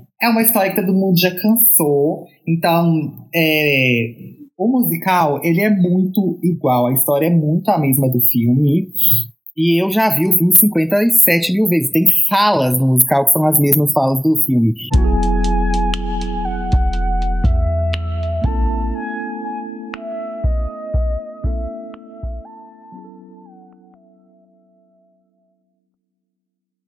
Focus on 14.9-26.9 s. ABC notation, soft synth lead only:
X:1
M:4/4
L:1/8
Q:"Swing 16ths" 1/4=60
K:Alyd
V:1 name="Soft synth lead"
g3 f2 e2 a | g g e d2 e2 a- | a f e e4 z |]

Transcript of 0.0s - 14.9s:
É uma história que todo mundo já cansou, então é, o musical, ele é muito igual, a história é muito a mesma do filme. E eu já vi o filme 57 mil vezes. Tem falas no musical que são as mesmas falas do filme.